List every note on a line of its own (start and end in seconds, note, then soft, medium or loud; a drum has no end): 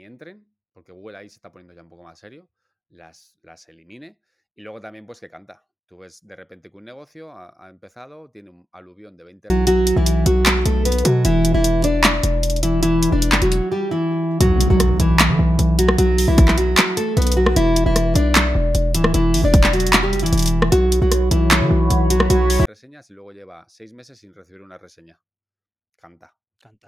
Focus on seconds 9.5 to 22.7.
9.50 9.93 B1 loud
9.50 9.66 F#3 medium
9.50 9.65 F#4 medium
9.67 9.95 F#3 medium
9.67 9.95 F#4 loud
9.67 closed hi-hat medium
9.87 closed hi-hat medium
9.96 10.25 B1 loud
9.96 10.25 E3 medium
9.96 10.24 E4 medium
10.06 closed hi-hat medium
10.26 10.64 B1 loud
10.26 10.64 F#3 medium
10.26 10.63 F#4 medium
10.26 closed hi-hat medium
10.46 clap loud
10.46 closed hi-hat medium
10.66 11.03 B1 loud
10.66 10.84 A3 medium
10.66 10.84 A4 medium
10.66 closed hi-hat medium
10.85 11.04 B3 medium
10.85 11.04 B4 medium
10.85 closed hi-hat medium
10.92 closed hi-hat medium
10.98 closed hi-hat soft
11.05 11.24 B2 loud
11.05 11.24 F#3 medium
11.05 11.23 F#4 medium
11.05 closed hi-hat medium
11.25 11.53 E1 loud
11.25 11.53 E3 medium
11.25 11.53 E4 medium
11.25 closed hi-hat medium
11.45 closed hi-hat medium
11.54 12.21 E1 loud
11.54 11.83 E3 medium
11.54 11.82 E4 medium
11.64 closed hi-hat medium
11.84 12.59 D4 medium
11.84 12.59 D5 medium
11.84 closed hi-hat medium
12.04 clap loud
12.04 closed hi-hat medium
12.23 13.09 E1 loud
12.23 closed hi-hat medium
12.43 closed hi-hat medium
12.50 closed hi-hat medium
12.56 closed hi-hat soft
12.63 12.82 E3 medium
12.63 12.81 E4 medium
12.63 closed hi-hat medium
12.83 13.11 E3 medium
12.83 13.10 E4 medium
12.83 closed hi-hat medium
13.03 closed hi-hat medium
13.12 13.33 E1 loud
13.12 13.40 D4 medium
13.12 13.41 D5 medium
13.22 closed hi-hat medium
13.32 13.41 F#1 loud
13.32 clap medium
13.42 13.61 E1 loud
13.42 13.70 F#3 medium
13.42 13.70 F#4 medium
13.42 closed hi-hat medium
13.42 open hi-hat medium
13.52 closed hi-hat medium
13.72 13.90 G3 medium
13.72 13.90 G4 medium
13.91 14.38 E3 medium
13.91 14.38 E4 medium
14.40 14.69 B1 loud
14.40 14.69 F#3 medium
14.40 14.68 F#4 loud
14.40 closed hi-hat medium
14.40 impact medium
14.61 closed hi-hat medium
14.70 14.99 B1 loud
14.70 14.98 F#3 medium
14.70 14.98 F#4 medium
14.80 cross-stick medium
14.80 closed hi-hat medium
15.00 15.31 B1 loud
15.00 15.75 E3 medium
15.00 15.75 E4 medium
15.00 closed hi-hat medium
15.19 clap loud
15.19 closed hi-hat medium
15.29 15.39 D3 medium
15.39 15.58 B1 loud
15.59 15.97 B1 loud
15.59 closed hi-hat medium
15.79 15.97 F#3 medium
15.79 15.97 F#4 medium
15.79 closed hi-hat loud
15.89 cross-stick loud
15.98 16.27 B1 loud
15.98 16.27 F#3 medium
15.98 16.26 F#4 loud
15.98 closed hi-hat medium
16.18 open hi-hat medium
16.28 16.75 B1 loud
16.28 16.56 E3 medium
16.28 16.56 E4 medium
16.38 kick medium
16.38 cross-stick medium
16.38 closed hi-hat medium
16.48 clap medium
16.58 16.95 F#3 medium
16.58 16.95 F#4 medium
16.58 closed hi-hat medium
16.77 clap loud
16.77 closed hi-hat medium
16.97 17.16 A3 medium
16.97 17.15 A4 medium
16.97 closed hi-hat medium
17.17 17.55 B1 loud
17.17 17.36 B3 medium
17.17 17.35 B4 medium
17.17 closed hi-hat soft
17.22 closed hi-hat medium
17.27 closed hi-hat medium
17.32 closed hi-hat medium
17.37 17.55 F#3 medium
17.37 17.55 F#4 medium
17.46 cross-stick loud
17.56 17.85 E1 loud
17.56 17.85 E3 medium
17.56 17.84 E4 loud
17.56 closed hi-hat medium
17.76 closed hi-hat medium
17.86 18.14 E1 loud
17.86 18.14 E3 medium
17.86 18.14 E4 medium
17.96 cross-stick medium
17.96 closed hi-hat medium
18.15 18.53 B1 loud
18.15 18.90 D4 medium
18.15 18.91 D5 medium
18.15 closed hi-hat medium
18.35 clap loud
18.35 closed hi-hat medium
18.55 18.74 E1 loud
18.75 18.96 E1 loud
18.75 closed hi-hat medium
18.94 19.13 D1 medium
18.94 19.13 E3 medium
18.94 19.13 E4 medium
18.94 closed hi-hat loud
19.04 cross-stick loud
19.14 19.36 E1 loud
19.14 19.43 E3 medium
19.14 19.42 E4 loud
19.14 closed hi-hat medium
19.34 19.43 G1 loud
19.34 open hi-hat medium
19.44 20.14 E1 loud
19.44 19.72 D4 medium
19.44 19.72 D5 medium
19.54 kick medium
19.54 closed hi-hat medium
19.64 clap medium
19.73 20.02 F#3 medium
19.73 20.01 F#4 medium
19.73 closed hi-hat soft
19.80 closed hi-hat medium
19.87 closed hi-hat medium
19.93 clap loud
19.93 closed hi-hat medium
20.03 20.22 G3 medium
20.03 20.21 G4 medium
20.13 20.24 F#1 loud
20.13 closed hi-hat soft
20.19 20.32 E1 loud
20.19 20.69 E4 medium
20.19 closed hi-hat medium
20.23 20.70 E3 medium
20.23 closed hi-hat medium
20.33 20.71 E1 loud
20.33 closed hi-hat medium
20.38 closed hi-hat medium
20.39 closed hi-hat medium
20.42 closed hi-hat medium
20.46 closed hi-hat medium
20.47 closed hi-hat medium
20.62 cross-stick loud
20.72 21.01 B1 loud
20.72 21.00 F#3 medium
20.72 21.00 F#4 loud
20.72 22.65 F#4 medium
20.72 22.65 C#5 medium
20.72 22.65 B5 medium
20.72 closed hi-hat medium
20.92 closed hi-hat medium
21.02 21.30 B1 loud
21.02 21.30 F#3 medium
21.02 21.30 F#4 medium
21.12 cross-stick medium
21.12 closed hi-hat medium
21.31 21.62 B1 loud
21.31 22.07 E3 medium
21.31 22.06 E4 medium
21.31 closed hi-hat medium
21.51 clap loud
21.51 closed hi-hat medium
21.61 21.70 D3 loud
21.71 21.90 B1 loud
21.90 22.28 B1 loud
21.90 closed hi-hat medium
22.10 22.29 F#3 medium
22.10 22.29 F#4 medium
22.10 closed hi-hat medium
22.20 cross-stick loud
22.30 22.58 B1 loud
22.30 22.58 F#3 medium
22.30 22.58 F#4 loud
22.30 closed hi-hat medium
22.50 open hi-hat medium
22.60 22.65 B1 loud
22.60 22.65 E3 medium
22.60 22.65 E4 medium